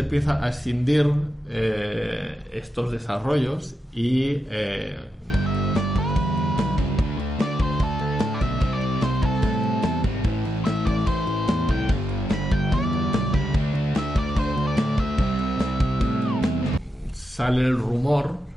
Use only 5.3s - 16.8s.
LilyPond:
<<
  \new Staff \with { instrumentName = "Lead electric guitar" } { \time 4/4 \key g \mixolydian \tempo 4 = 146 g''16 e''8. d''8 b'2 r8 | r4 d''8 c''8 a'4~ \tuplet 3/2 { a'8 d''16 e''8.~ } | e''16 d''8. c''8 a'2 r8 | r4 e''8 d''8 c''4. g''8 |
r4 b''8 g''8 d''4. b''8 | r4 e''8 d''8 c''8. d''8. e''8~ | e''2. r4 | }
  \new Staff \with { instrumentName = "Distorted electric guitar" } { \clef bass \time 4/4 \key g \mixolydian <g, d g>2.~ <g, d g>8 <g, d g>8 | <d a d'>2.~ <d a d'>8 <d a d'>8 | <c g c'>2.~ <c g c'>8 <c g c'>8 | <a, e a>2.~ <a, e a>8 <a, e a>8 |
<g, d g>2.~ <g, d g>8 <g, d g>8 | <d a d'>2.~ <d a d'>8 <d a d'>8 | <c g c'>2.~ <c g c'>8 <c g c'>8 | }
  \new Staff \with { instrumentName = "Picked electric bass" } { \clef bass \time 4/4 \key g \mixolydian g,,4 g,,8 g,,8 e,4 b,,8 cis,8 | d,8 d,8 d,8 d,8 d,8 d,8 a,8 b,,8 | c,4 c,8 c,8 a,4 e,8 gis,,8 | a,,8 a,,8 a,,8 a,,8 a,,8 a,,8 e,8 c,8 |
g,,4 g,,8 g,,8 e,4 b,,8 cis,8 | d,8 d,8 d,8 d,8 d,8 d,8 a,8 d,8 | c,4 c,8 c,8 a,4 e,8 g,,8 | }
  \new DrumStaff \with { instrumentName = "Drums" } \drummode { \time 4/4 <cymc bd>8 cymc8 <cymc sn>8 <cymc bd>16 sn16 <cymc bd>8 cymc8 <cymc sn>8 <cymc bd>8 | <cymc bd>8 cymc8 <cymc sn>8 <cymc bd>16 sn16 <cymc bd>8 cymc8 <cymc sn>8 <cymc bd>8 | <cymc bd>8 cymc8 <cymc sn>8 <cymc bd>16 sn16 <cymc bd>8 cymc8 <cymc sn>8 <cymc bd>8 | <cymc bd>8 cymc8 <cymc sn>8 <cymc bd>16 sn16 <cymc bd>8 cymc8 <cymc sn>8 <cymc bd>8 |
<cymc bd>8 cymc8 <cymc sn>16 sn16 <cymc bd>8 <cymc bd>8 cymc8 <cymc sn>8 <cymc bd>8 | <cymc bd>8 cymc8 <cymc sn>8 <cymc bd>16 sn16 <cymc bd>8 cymc8 <cymc sn>8 <cymc bd>8 | <cymc bd>8 cymc8 <cymc sn>8 <cymc bd>8 <cymc bd>8 cymc8 <cymc sn>8 sn16 tomfh16 | }
>>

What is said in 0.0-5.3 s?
empieza a escindir eh, estos desarrollos y eh,